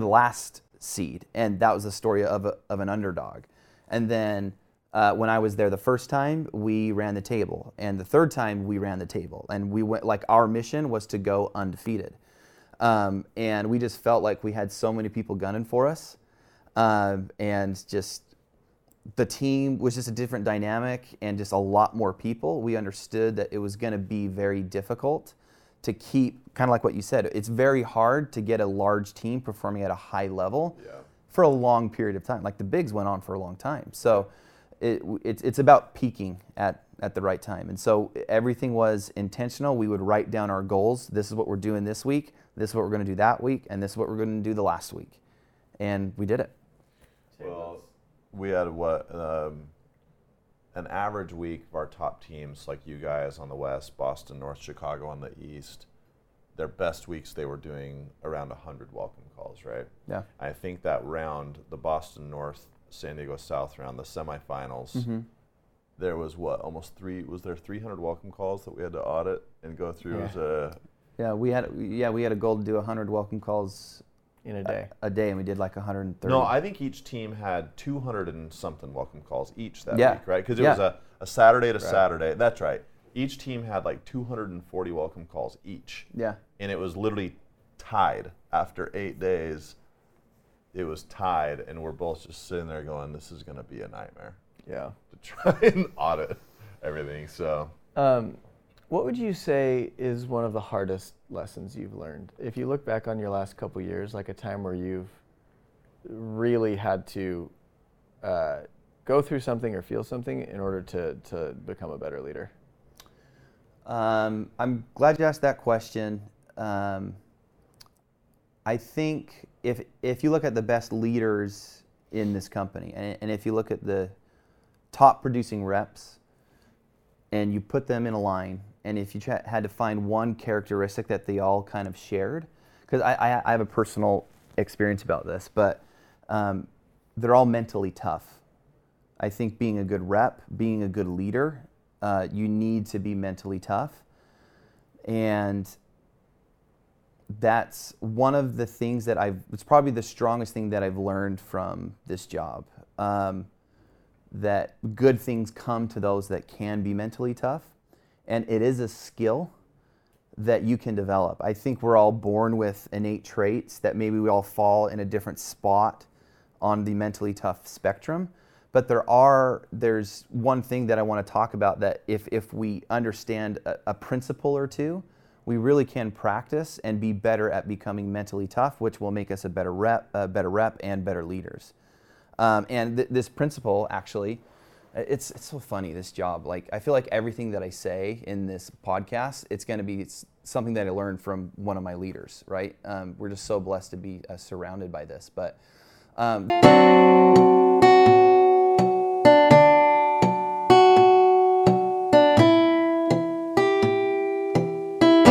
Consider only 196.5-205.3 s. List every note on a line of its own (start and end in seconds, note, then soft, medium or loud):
196.63 197.30 D3 medium
196.63 197.35 F#3 medium
196.63 199.49 C4 medium
196.63 199.24 D4 medium
196.63 197.82 F#4 medium
197.36 198.03 F#3 medium
197.82 200.69 F#4 medium
198.06 198.74 A2 medium
198.78 199.46 F#3 medium
199.25 199.48 D4 medium
199.51 200.18 D3 medium
199.51 202.12 D4 medium
200.22 200.90 F#3 medium
200.70 202.39 F#4 medium
200.96 201.63 A2 medium
201.67 202.34 F#3 medium
202.13 202.36 D4 medium
202.37 203.05 A2 medium
202.37 205.00 E4 medium
203.11 203.77 E3 medium
203.57 205.23 G4 medium
203.82 204.49 A2 medium
204.55 205.21 E3 medium
205.01 205.23 E4 medium
205.25 205.31 G2 medium
205.25 205.31 G3 medium
205.25 205.31 B3 medium
205.25 205.31 F4 medium
205.25 205.31 G4 medium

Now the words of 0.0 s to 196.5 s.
the last seed, and that was the story of a, of an underdog. And then uh, when I was there the first time, we ran the table, and the third time we ran the table, and we went like our mission was to go undefeated, um, and we just felt like we had so many people gunning for us, um, and just the team was just a different dynamic and just a lot more people. We understood that it was going to be very difficult to keep, kind of like what you said, it's very hard to get a large team performing at a high level for a long period of time. Like the bigs went on for a long time. So it, it's, it's about peaking at, at the right time. And so everything was intentional. We would write down our goals. This is what we're doing this week. This is what we're going to do that week. And this is what we're going to do the last week. And we did it. Well, we had what um, an average week of our top teams, like you guys on the west, Boston, North, Chicago on the east. Their best weeks, they were doing around 100 welcome calls, right? Yeah. I think that round, the Boston North, San Diego South round, the semifinals, mm-hmm. there was what almost three. Was there 300 welcome calls that we had to audit and go through? Yeah. As a, Yeah, we had yeah we had a goal to do 100 welcome calls in a day. a day, and we did like 130. no, I think each team had 200 and something welcome calls each that Yeah. week, right? Because it Yeah. was a, a Saturday to Saturday. That's right. Each team had like 240 welcome calls each. yeah, And it was literally tied after eight days. It was tied, and we're both just sitting there going, "This is going to be a nightmare Yeah. to try and audit everything." So, Um, what would you say is one of the hardest lessons you've learned? If you look back on your last couple years, like a time where you've really had to uh, go through something or feel something in order to, to become a better leader? Um, I'm glad you asked that question. Um, I think if if you look at the best leaders in this company, and, and if you look at the top producing reps, and you put them in a line, and if you had to find one characteristic that they all kind of shared, because I, I, I have a personal experience about this, but um, they're all mentally tough. I think being a good rep, being a good leader, uh, you need to be mentally tough. And that's one of the things that I've, it's probably the strongest thing that I've learned from this job. Um, that good things come to those that can be mentally tough. And it is a skill that you can develop. I think we're all born with innate traits that maybe we all fall in a different spot on the mentally tough spectrum. But there are there's one thing that I want to talk about that if if we understand a, a principle or two, we really can practice and be better at becoming mentally tough, which will make us a better rep, a better rep, and better leaders. Um, and th- this principle actually It's it's so funny this job. Like I feel like everything that I say in this podcast, it's going to be something that I learned from one of my leaders. Right? Um, we're just so blessed to be uh, surrounded by this. But um,